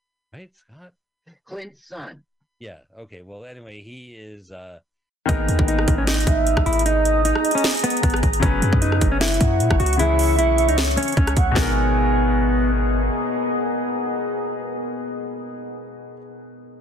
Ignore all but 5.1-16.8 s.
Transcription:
5.26 G#1 D#3 A#3 B3 D#4 G#4 A#5 D#6, kick, closed hi-hat
5.30 A#4
5.48 D#2, closed hi-hat
5.59 G#1, kick
5.68 D#4, closed hi-hat
5.79 cross-stick
5.88 G#1, kick, closed hi-hat
5.98 C#4
6.07 D#4, snare, closed hi-hat
6.14 closed hi-hat
6.20 closed hi-hat
6.27 G#1 E5, kick, closed hi-hat
6.47 closed hi-hat
6.57 G#1, kick, cross-stick
6.66 G#1 E4, closed hi-hat
6.73 closed hi-hat
6.79 closed hi-hat
6.86 D#4 D#5, closed hi-hat
7.05 closed hi-hat
7.25 D#4, closed hi-hat
7.35 cross-stick
7.44 D#5, closed hi-hat
7.51 C#4, closed hi-hat
7.58 closed hi-hat
7.64 snare, closed hi-hat
7.69 closed hi-hat
7.75 closed hi-hat
7.77 closed hi-hat
7.79 closed hi-hat
7.84 B3, closed hi-hat
7.90 closed hi-hat
7.97 closed hi-hat
8.03 G#1 B3, kick, closed hi-hat
8.10 cross-stick, closed hi-hat
8.16 closed hi-hat
8.23 G#1, kick, closed hi-hat
8.33 closed hi-hat
8.40 F#1 C#3 F#3 B3 C#4 F#4 C#5 F#5 C#6, kick, closed hi-hat
8.45 B4
8.62 F#2, closed hi-hat
8.73 F#2, kick
8.82 D#4, closed hi-hat
8.92 cross-stick
9.01 F#1, kick, closed hi-hat
9.12 C#4
9.21 E4, snare, closed hi-hat
9.28 closed hi-hat
9.34 closed hi-hat
9.41 F#2 F#5, kick, closed hi-hat
9.60 A#2, closed hi-hat
9.71 F#1, kick, cross-stick
9.80 C#2 F#4, closed hi-hat
9.86 closed hi-hat
9.93 closed hi-hat
9.97 C#3 E3 G#3 E4 G#4 E5, closed hi-hat
10.02 G#4
10.19 open hi-hat
10.39 B1 E4, closed hi-hat
10.58 E5, closed hi-hat
10.69 C#2 D#4, closed hi-hat
10.78 snare, closed hi-hat
10.84 closed hi-hat
10.91 closed hi-hat
10.97 C#4, closed hi-hat
11.03 closed hi-hat
11.08 closed hi-hat
11.12 closed hi-hat
11.17 C#2 C#4, kick
11.27 cross-stick, closed hi-hat
11.37 C#2 F#5, kick, closed hi-hat
11.51 B2 G#3
11.56 G#1 B3 D#4 G#4 A#4 D#5, kick, snare, clap
11.61 A#4

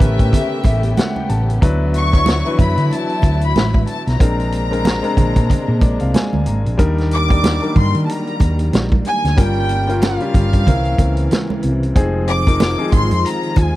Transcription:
Already playing: C#3 A3 B3 C#4 G4 A4 A#4 B4 E5
0.00 A1, kick, closed hi-hat, low conga
0.19 A2, kick, closed hi-hat
0.33 kick, closed hi-hat, low conga
0.64 A1 E5, kick, closed hi-hat, muted conga
0.83 closed hi-hat
0.97 F#5, snare, closed hi-hat, high conga
1.16 G5, high conga
1.29 A1 A5, closed hi-hat
1.50 closed hi-hat
1.61 D2 D3 F#3 D4 E4 B4, kick, closed hi-hat, muted conga
1.94 C#6, closed hi-hat
2.12 F#3 D4 E4 C#5, kick, closed hi-hat
2.26 snare, closed hi-hat, high conga
2.45 E3 D4 E4 B4, closed hi-hat
2.51 F#3
2.59 F#2 B5, kick, closed hi-hat, low conga
2.77 D3, closed hi-hat
2.91 A5, closed hi-hat, muted conga
3.09 closed hi-hat
3.22 D2, kick, closed hi-hat, muted conga
3.41 B5, closed hi-hat
3.56 A1, snare, closed hi-hat, high conga
3.74 kick, high conga
3.87 A5, closed hi-hat
4.07 B1 A#5, snare, closed hi-hat
4.19 A#1 C3 G#3 A#3 C4 D4 A#4, kick, closed hi-hat, muted conga
4.40 closed hi-hat
4.52 closed hi-hat
4.71 G#3 C4 D4 A#4, closed hi-hat
4.85 snare, closed hi-hat, high conga
5.03 G#3 C4 D4 A#4, closed hi-hat
5.17 A#1, kick, closed hi-hat, low conga
5.36 A#2, kick, closed hi-hat
5.50 kick, closed hi-hat, low conga
5.68 A#2
5.81 A#1 D5, kick, closed hi-hat, muted conga
6.00 C2 F5, closed hi-hat
6.14 G#5, snare, closed hi-hat, high conga
6.33 D2, high conga
6.46 G#1 A#5, closed hi-hat
6.66 A#1, closed hi-hat
6.77 D#2 D#3 G3 D4 D#4 A#4, kick, closed hi-hat, muted conga
6.98 snare, closed hi-hat
7.11 D6, closed hi-hat
7.29 G3 D4 D#4 A#4, kick, closed hi-hat
7.44 snare, closed hi-hat, high conga
7.61 F#3 D4 D#4 A#4, closed hi-hat
7.68 G3
7.76 G2 C6, kick, open hi-hat, low conga
7.95 D#3, closed hi-hat
8.05 A5
8.09 A#5, closed hi-hat
8.27 closed hi-hat
8.40 D#2, kick, closed hi-hat, muted conga
8.59 closed hi-hat
8.73 A#1, snare, closed hi-hat, high conga
8.92 kick, high conga
9.05 G#5, closed hi-hat
9.24 D2, snare, closed hi-hat
9.37 G1 C#3 G3 C#4 F4 A#4 G5, kick, closed hi-hat, muted conga
9.69 closed hi-hat
9.87 G3 C#4 F4 A#4, closed hi-hat
10.02 F5, snare, closed hi-hat, high conga
10.20 G3 C#4 F4 G4, closed hi-hat
10.34 G1, kick, closed hi-hat, low conga
10.53 G2, kick, closed hi-hat
10.67 C2 C3 C#3 E3 C4 C#4 A#4, kick, closed hi-hat, muted conga, low conga
10.85 closed hi-hat
10.98 C#2, kick, closed hi-hat, muted conga
11.17 closed hi-hat
11.31 snare, closed hi-hat, high conga
11.50 high conga
11.63 C2, closed hi-hat
11.83 closed hi-hat
11.95 F1 D#3 F3 G#3 C4 D#4 F4 G#4, kick, closed hi-hat, muted conga
12.28 D6, closed hi-hat
12.46 F3 C4 D#4 A#4, kick, closed hi-hat
12.60 snare, closed hi-hat, high conga
12.78 F3 C4 D#4 G#4
12.92 G#1 C6, kick, closed hi-hat, low conga
13.11 F2, closed hi-hat
13.26 A#5, closed hi-hat
13.43 closed hi-hat
13.56 D#2 G#5, kick, closed hi-hat, muted conga

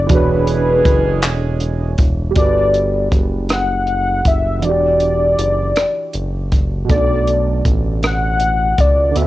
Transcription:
0.07 E1 E3 D4, kick, closed hi-hat
0.11 D3 G#3 C#4 F#4 G#4 B4
0.17 C#5
0.47 closed hi-hat
0.85 F#1, kick, closed hi-hat
1.22 E1, clap, closed hi-hat
1.60 closed hi-hat
1.98 E1, kick, closed hi-hat
2.31 G3 F#4
2.36 G1 A4 D5, kick, closed hi-hat
2.41 B4
2.74 closed hi-hat
3.12 F#1, kick, closed hi-hat
3.49 F#5, cross-stick, closed hi-hat
3.87 closed hi-hat
4.25 F#1 E5, kick, closed hi-hat
4.59 E3 D4, closed hi-hat
4.63 E1 F#4 D5
4.69 G4
5.00 closed hi-hat
5.39 F#1, closed hi-hat
5.76 F#1, cross-stick, closed hi-hat
6.13 F#1, closed hi-hat
6.52 kick, closed hi-hat
6.85 B2
6.89 B1 A3 D4 D5, kick, closed hi-hat
6.95 D5
7.27 closed hi-hat
7.65 A1, kick, closed hi-hat
8.03 F#5, cross-stick, closed hi-hat
8.40 closed hi-hat
8.78 C#2 D5, kick, closed hi-hat
9.11 D3 B3
9.16 D2 F#4 E5, closed hi-hat
9.22 E5

